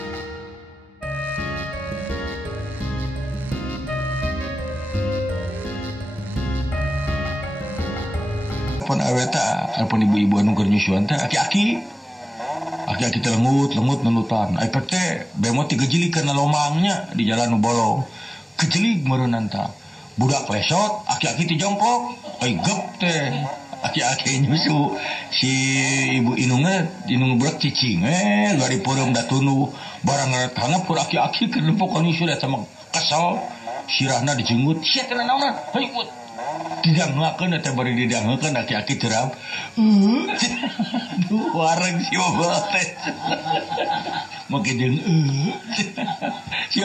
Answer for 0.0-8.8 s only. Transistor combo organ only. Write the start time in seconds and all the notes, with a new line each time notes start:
Already playing: D#4 F4 A#4
1.37 C#4 F4 G#4
2.09 C#4 F4 G#4
2.80 C4 D#4 G#4
3.51 C4 D#4 F4
4.21 C4 D#4 G4
4.93 C4 D#4 F4
5.64 C4 F4 G#4
6.35 C4 F4 G#4
7.07 C#4 F4 G#4
7.79 C#4 F4 G#4
8.50 C4 D#4 G#4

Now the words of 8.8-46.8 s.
harpun aweta harpun ibu-ibu anu keur nyusuan teh aki-aki. Aki-aki teh lengut lengut nunutan ai teh bemo tiga jili kana lomangnya di jalan nu bolong. Kejelig meureunna tah. Budak lesot aki-aki teh jongkok ai gep teh. Aki-aki nyusu. Si ibu inungnya e, inung budak cicing eh gari porong datunu barang ngaretangap kur aki-aki keur lempok nyusu da sama kesel sirahna dijenggut. Sia kana naonna hayut heuy ut didangkeun eta bari didangkeun aki-aki terap Aduh, wareng si bapak jeung eh. Si